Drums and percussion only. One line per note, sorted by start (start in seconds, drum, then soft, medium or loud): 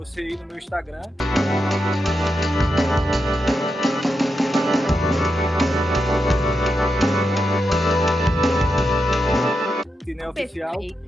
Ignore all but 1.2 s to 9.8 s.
1.20 maracas soft
1.36 snare loud
1.36 ride medium
1.36 maracas soft
1.56 maracas soft
1.71 ride medium
1.71 maracas medium
1.93 maracas soft
2.06 ride medium
2.06 maracas medium
2.27 ride soft
2.27 maracas soft
2.42 ride medium
2.42 maracas medium
2.60 kick loud
2.60 maracas soft
2.77 snare loud
2.77 ride medium
2.77 maracas soft
2.97 kick medium
2.97 maracas soft
3.13 ride medium
3.13 maracas medium
3.33 maracas soft
3.47 snare medium
3.47 ride medium
3.47 maracas medium
3.68 maracas soft
3.83 snare medium
3.83 ride medium
3.83 maracas medium
4.03 snare loud
4.03 ride medium
4.03 maracas soft
4.19 snare loud
4.19 ride medium
4.19 maracas soft
4.38 snare loud
4.38 ride medium
4.38 maracas soft
4.54 snare medium
4.54 ride medium
4.54 maracas medium
4.73 snare loud
4.73 ride medium
4.73 maracas soft
4.89 kick loud
4.89 ride medium
5.11 snare medium
5.25 ride medium
5.60 snare loud
5.60 ride medium
5.95 ride medium
6.30 kick loud
6.30 ride medium
6.66 ride medium
7.01 snare loud
7.01 ride medium
7.37 ride medium
7.71 ride medium
7.91 ride soft
8.08 ride medium
8.27 kick medium
8.43 snare loud
8.43 ride medium
8.61 kick loud
8.78 ride medium
9.13 ride medium
9.34 snare soft